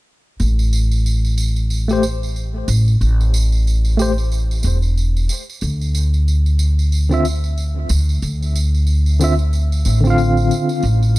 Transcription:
0.40 2.66 A1 medium
0.40 tambourine soft
0.59 tambourine soft
0.73 tambourine medium
0.91 tambourine soft
1.06 tambourine soft
1.25 tambourine soft
1.38 tambourine medium
1.56 tambourine soft
1.70 tambourine soft
1.88 2.02 A3 medium
1.88 2.03 G4 medium
1.88 tambourine soft
1.93 2.04 C5 medium
2.03 tambourine medium
2.23 tambourine soft
2.36 tambourine soft
2.68 2.97 A1 medium
2.68 tambourine medium
2.88 tambourine soft
3.01 4.61 A1 medium
3.01 tambourine soft
3.21 tambourine soft
3.34 tambourine medium
3.52 tambourine soft
3.67 tambourine soft
3.85 tambourine soft
3.98 4.09 A3 medium
3.98 4.10 G4 medium
3.98 tambourine medium
4.02 4.11 C5 medium
4.18 tambourine soft
4.32 tambourine medium
4.51 tambourine soft
4.63 5.27 E1 medium
4.63 tambourine loud
4.82 tambourine soft
4.97 tambourine soft
5.17 tambourine soft
5.29 tambourine medium
5.49 tambourine soft
5.61 7.88 D2 medium
5.61 tambourine soft
5.81 tambourine soft
5.95 tambourine medium
6.14 tambourine soft
6.28 tambourine soft
6.46 tambourine soft
6.59 tambourine medium
6.79 tambourine soft
6.92 tambourine medium
7.09 7.23 D3 medium
7.09 7.24 C4 medium
7.09 7.25 F4 medium
7.09 tambourine soft
7.14 7.25 E5 medium
7.25 tambourine medium
7.44 tambourine soft
7.58 tambourine soft
7.89 8.19 D2 medium
7.89 tambourine medium
8.09 tambourine soft
8.22 9.83 D2 medium
8.22 tambourine medium
8.42 tambourine soft
8.55 tambourine medium
8.74 tambourine soft
8.87 tambourine soft
9.06 tambourine soft
9.19 9.31 D3 medium
9.19 9.32 C4 medium
9.19 9.33 F4 medium
9.19 tambourine medium
9.24 9.33 E5 medium
9.39 tambourine soft
9.53 tambourine soft
9.72 tambourine soft
9.85 10.48 A1 medium
9.85 tambourine medium
10.01 10.80 D3 medium
10.01 10.81 C4 medium
10.01 tambourine soft
10.07 10.83 F4 medium
10.07 10.85 F5 medium
10.18 tambourine soft
10.37 tambourine soft
10.51 tambourine medium
10.69 tambourine soft
10.82 11.19 A1 medium
10.82 tambourine soft
11.03 tambourine soft

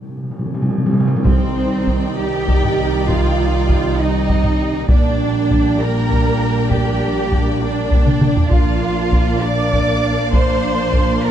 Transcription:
0.00 0.07 C3 soft
0.09 0.15 C3 medium
0.17 0.22 C3 medium
0.23 0.30 C3 medium
0.31 0.38 C3 medium
0.39 0.45 C3 medium
0.46 0.53 C3 medium
0.54 0.61 C3 medium
0.62 0.69 C3 medium
0.70 0.77 C3 medium
0.78 0.84 C3 medium
0.86 0.92 C3 medium
0.93 0.98 C3 medium
1.00 1.06 C3 medium
1.07 1.14 C3 loud
1.16 1.23 C3 loud
1.24 4.86 C2 medium
1.24 2.14 C3 medium
1.24 4.86 D#3 medium
1.24 4.86 G3 medium
1.24 2.14 C4 medium
1.24 4.86 C4 medium
1.24 4.86 D#4 medium
1.24 2.14 C5 medium
1.24 4.86 D5 medium
1.24 4.85 G5 medium
1.24 taiko medium
1.87 taiko medium
2.18 3.07 G4 medium
2.18 3.09 G5 medium
2.48 taiko medium
2.64 taiko low-mid soft
3.07 3.99 F4 medium
3.07 3.96 F5 medium
3.07 taiko medium
3.69 taiko medium
3.98 4.89 D#4 medium
3.98 4.89 D#5 medium
4.29 taiko medium
4.44 taiko low-mid soft
4.89 8.50 A#1 medium
4.89 8.33 A#2 medium
4.89 8.33 G3 medium
4.89 8.35 A#3 medium
4.89 8.51 A#3 medium
4.89 8.35 D4 medium
4.89 5.79 D4 medium
4.89 8.48 D4 medium
4.89 8.47 D5 medium
4.89 5.79 D5 medium
4.89 8.47 G5 medium
4.89 taiko medium
5.50 taiko medium
5.81 6.71 A#4 medium
5.81 6.71 A#5 medium
6.11 taiko medium
6.71 7.61 G4 medium
6.71 7.59 G5 medium
6.71 taiko medium
7.31 taiko medium
7.61 8.51 D4 medium
7.61 8.50 D5 medium
7.91 taiko medium
8.06 taiko mid medium
8.21 taiko mid medium
8.36 taiko low medium
8.50 11.30 A#1 medium
8.50 11.30 A#2 medium
8.50 11.30 F3 medium
8.50 11.30 A#3 medium
8.50 11.30 D4 medium
8.50 9.43 F4 medium
8.50 11.30 D5 medium
8.50 9.43 F5 medium
8.50 11.30 F5 medium
8.50 taiko medium
9.13 taiko medium
9.42 10.33 D5 loud
9.42 10.33 D6 medium
9.73 taiko medium
10.33 11.22 C5 medium
10.33 11.23 C6 medium
10.33 taiko medium
10.93 taiko medium
11.24 11.30 A#4 medium
11.24 11.30 A#5 medium

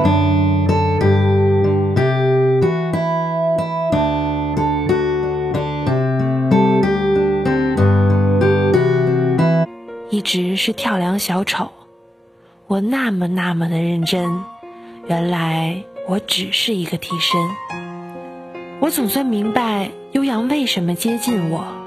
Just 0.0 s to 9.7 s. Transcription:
0.00 0.96 F#2 medium
0.00 0.67 D3 medium
0.05 0.68 D4 loud
0.69 1.63 D3 medium
0.69 1.00 A4 loud
1.01 1.93 G2 medium
1.01 1.96 G4 loud
1.64 1.96 D3 medium
1.96 2.61 C3 medium
1.96 2.61 G4 loud
2.61 3.88 E3 medium
2.61 2.93 F#4 medium
2.93 3.57 E4 medium
3.58 3.92 E4 medium
3.92 4.88 D2 medium
3.92 4.56 D4 medium
4.57 5.53 D3 medium
4.57 4.89 A4 medium
4.89 5.86 D2 medium
4.89 5.54 F#4 loud
5.23 5.53 D4 soft
5.54 5.87 D3 medium
5.54 5.87 D4 medium
5.86 6.79 C3 medium
5.86 6.83 C4 medium
6.19 6.79 A3 soft
6.51 7.46 G3 medium
6.51 6.82 A4 medium
6.83 7.78 D2 medium
6.83 7.78 G4 loud
7.15 7.45 D4 soft
7.45 7.77 D3 medium
7.45 7.77 C4 medium
7.77 8.70 G2 medium
7.77 8.09 D3 soft
7.77 8.73 B3 medium
8.10 8.41 D3 soft
8.41 8.74 D3 medium
8.41 8.73 G4 medium
8.73 9.39 C3 medium
8.73 9.37 E3 soft
8.73 9.06 C4 soft
8.73 9.38 F#4 loud
9.07 9.66 C4 soft
9.38 9.66 E3 medium
9.38 9.66 E4 medium

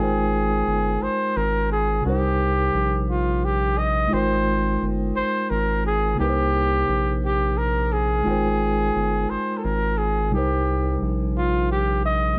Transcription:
0.00 0.63 G#1 medium
0.00 1.99 G#3 medium
0.00 2.00 D#4 soft
0.00 2.01 F4 soft
0.00 1.04 G#4 medium
0.00 2.02 A#4 soft
0.00 2.03 C5 medium
0.00 2.02 G5 soft
0.67 0.98 G1 medium
1.01 1.08 G#1 soft
1.01 1.38 C5 medium
1.36 2.01 G#1 medium
1.36 1.71 A#4 medium
1.72 2.03 G#4 medium
2.01 2.70 C2 medium
2.01 4.06 C3 medium
2.01 4.07 G3 soft
2.05 2.11 C#4 soft
2.05 3.05 G4 medium
2.05 4.09 A#4 soft
2.05 4.10 C5 medium
2.12 4.08 D#4 soft
2.74 4.08 A#1 medium
3.10 3.46 F4 medium
3.45 3.80 G4 medium
3.78 4.15 D#5 medium
4.08 6.12 G#3 medium
4.08 6.13 D#4 soft
4.08 6.14 F4 soft
4.13 4.77 G#1 loud
4.13 6.16 A#4 soft
4.13 4.89 C5 medium
4.13 6.16 C5 medium
4.13 6.15 G5 soft
4.82 5.12 G1 medium
5.16 5.23 G#1 soft
5.16 5.52 C5 medium
5.50 6.15 G#1 medium
5.50 5.84 A#4 medium
5.86 6.17 G#4 medium
6.15 8.19 C3 soft
6.15 8.20 A#3 soft
6.19 6.84 C2 loud
6.19 8.22 D#4 soft
6.19 7.18 G4 loud
6.19 8.23 A#4 soft
6.24 6.27 B4 soft
6.30 8.27 C5 medium
6.89 8.22 A#1 medium
7.24 7.59 G4 medium
7.58 7.94 A#4 medium
7.92 9.31 G#4 medium
8.23 8.90 G#1 loud
8.23 10.27 G#3 soft
8.23 10.28 D#4 soft
8.23 10.28 F4 medium
8.27 10.30 A#4 soft
8.27 10.31 C5 medium
8.27 10.29 G5 soft
8.95 9.26 G1 medium
9.30 9.37 G#1 soft
9.30 9.59 C5 medium
9.57 9.66 A4 medium
9.64 10.34 G#1 medium
9.64 9.99 A#4 medium
9.98 10.32 G#4 medium
10.30 10.97 C2 medium
10.30 12.34 C3 medium
10.30 12.35 G3 soft
10.30 12.36 D#4 medium
10.30 11.05 G4 medium
10.36 12.37 A#4 soft
10.36 12.38 C5 medium
11.02 12.35 A#1 medium
11.38 11.69 F4 medium
11.71 12.03 G4 medium
12.06 12.37 D#5 medium

